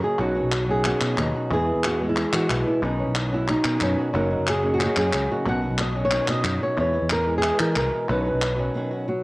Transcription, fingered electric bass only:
0.19 0.40 B1 medium
0.44 0.92 B1 medium
1.01 1.15 B2 medium
1.18 1.31 D#2 medium
1.51 1.71 E2 medium
1.75 2.24 E2 medium
2.33 2.47 E3 medium
2.49 2.63 B1 medium
2.82 3.03 B1 medium
3.07 3.56 B1 medium
3.65 3.78 B2 medium
3.81 3.95 F#2 medium
4.14 4.35 F#1 medium
4.96 5.10 F#2 medium
5.13 5.27 C#2 medium
5.46 5.66 B1 medium
5.70 6.19 B1 medium
6.28 6.42 B2 medium
6.44 6.58 F#2 medium
6.77 6.98 E2 medium
7.02 7.50 E2 medium
7.60 7.74 E3 medium
7.76 7.90 C2 medium
8.09 8.30 B1 medium
8.34 8.68 B1 medium

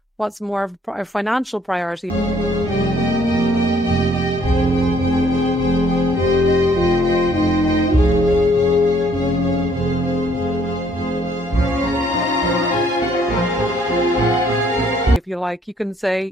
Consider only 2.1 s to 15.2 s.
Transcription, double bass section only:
2.10 2.61 F1 soft
2.68 3.19 F1 medium
3.25 3.77 F1 soft
3.84 4.36 F1 soft
4.42 4.94 F1 medium
5.00 5.52 F1 soft
5.59 6.10 F1 soft
6.17 6.69 F1 medium
6.76 7.27 F1 soft
7.34 7.87 F1 soft
7.93 8.46 F1 medium
8.53 9.05 F1 soft
9.12 9.65 F1 soft
9.72 10.25 F1 soft
10.32 10.86 F1 soft
10.93 11.46 F1 soft
11.53 11.61 A#1 soft
11.83 11.91 A#1 soft
12.13 12.21 A#1 soft
12.43 12.51 A#1 medium
12.72 12.80 A#1 soft
13.00 13.08 A#1 soft
13.29 13.37 A#1 medium
13.60 13.68 A#1 soft
13.89 13.97 A#1 soft
14.17 14.25 A#1 medium
14.48 14.56 A#1 soft
14.77 14.85 A#1 soft
15.07 15.15 A#1 medium

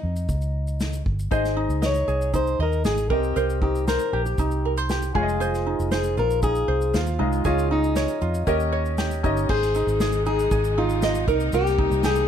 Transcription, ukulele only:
1.31 2.07 C5 medium
1.31 1.82 D#5 medium
1.57 2.33 D#4 medium
1.82 2.59 D#5 medium
2.08 2.84 G#4 medium
2.33 3.62 D#4 medium
2.60 3.36 D#5 medium
2.85 3.10 G#4 medium
3.10 3.35 A#4 medium
3.36 4.64 A#4 medium
3.36 3.88 C5 medium
3.62 4.39 D#4 medium
3.88 4.13 C5 medium
4.13 4.89 G4 medium
4.39 5.66 D#4 medium
4.65 4.77 A#4 medium
4.77 5.20 C5 soft
4.90 5.15 G4 medium
5.15 5.40 G#4 medium
5.40 6.17 G#4 medium
5.40 5.90 C5 medium
5.67 6.42 D#4 medium
5.92 6.67 C5 medium
6.17 6.93 F4 medium
6.43 7.19 D#4 medium
6.68 7.45 C5 medium
6.94 7.44 F4 medium
7.19 7.70 D#4 medium
7.45 8.21 G#4 medium
7.45 7.95 C#5 medium
7.71 8.75 D#4 medium
7.96 8.52 C#5 medium
8.22 8.47 F4 medium
8.47 9.54 A#4 medium
8.72 9.54 C#5 medium
8.98 9.49 G4 medium
9.24 9.75 D#4 medium
9.50 11.31 C5 medium
9.75 10.26 D#4 medium
10.01 10.50 G#4 medium
10.26 10.77 D#4 medium
10.51 11.28 G#4 medium
10.78 11.78 D#4 medium
11.03 12.28 D#5 medium
11.28 11.53 A#4 medium
11.54 12.28 A#4 medium
11.79 12.28 D#4 medium
12.04 12.28 G4 medium

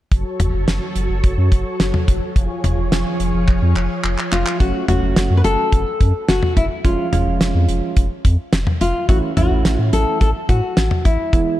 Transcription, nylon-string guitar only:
4.32 4.60 F4 medium
4.60 4.87 F#4 medium
4.88 5.37 F#4 medium
5.37 5.44 B4 medium
5.44 6.28 A4 loud
6.28 6.56 F#4 medium
6.57 6.64 E4 medium
6.85 7.93 F4 medium
8.81 9.09 F4 medium
9.09 9.17 F#4 medium
9.37 9.82 F#4 medium
9.82 9.93 E4 medium
9.93 10.20 A4 medium
10.21 10.29 A4 loud
10.49 11.07 F#4 medium
11.05 11.57 E4 medium

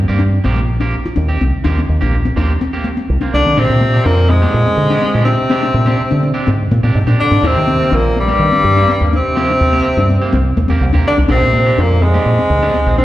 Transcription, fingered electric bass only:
0.09 0.38 G2 medium
0.45 0.94 A#1 medium
1.05 muted fingered electric bass stroke soft
1.17 1.36 D#2 medium
1.41 1.51 C2 medium
1.65 1.84 D#2 medium
1.89 1.99 D#2 medium
2.02 2.30 A#1 medium
2.36 2.56 D#2 medium
3.09 3.20 C2 medium
3.33 3.44 C2 medium
3.46 3.55 D#3 medium
3.57 3.68 A#2 medium
3.70 3.99 A#2 medium
4.05 4.45 F2 medium
4.54 4.64 A#2 loud
4.77 4.97 D3 medium
5.14 5.34 A#2 medium
5.74 5.94 A#2 loud
6.12 6.31 D3 medium
6.47 6.67 G#2 medium
6.71 6.81 A#2 medium
6.83 6.93 A#2 medium
6.95 7.05 G#2 loud
7.07 7.17 A#2 medium
7.31 7.41 G#2 medium
7.43 7.53 D#2 medium
7.56 7.85 D#3 medium
7.92 8.31 A#1 medium
8.39 8.50 D#3 medium
8.64 8.84 G2 medium
9.01 9.20 D#2 medium
9.61 9.80 D#2 medium
9.97 10.17 G2 medium
10.33 10.53 C2 medium
10.57 10.67 D#2 medium
10.69 10.79 D#2 medium
10.81 10.91 C2 loud
10.94 11.04 D#2 medium
11.18 11.27 C2 medium
11.29 11.40 A#1 medium
11.42 11.71 A#2 medium
11.78 12.17 F2 medium
12.26 12.36 A#2 medium
12.50 12.70 D2 medium
12.86 13.04 A#1 medium

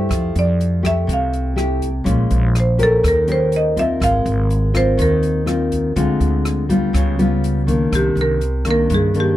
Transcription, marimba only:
0.00 0.33 C5 medium
0.39 0.82 D5 medium
0.86 1.09 E5 medium
1.13 1.56 F5 medium
2.60 2.81 C5 medium
2.83 3.05 A4 medium
3.08 3.29 A#4 medium
3.32 3.53 C5 medium
3.56 3.78 D#5 medium
3.79 4.02 E5 loud
4.04 4.72 F5 loud
4.77 4.99 C5 medium
5.02 5.46 A#4 medium
7.95 8.19 G4 medium
8.21 8.69 A#4 medium
8.71 8.91 A#4 medium
8.94 9.15 G#4 medium
9.20 9.37 G4 medium

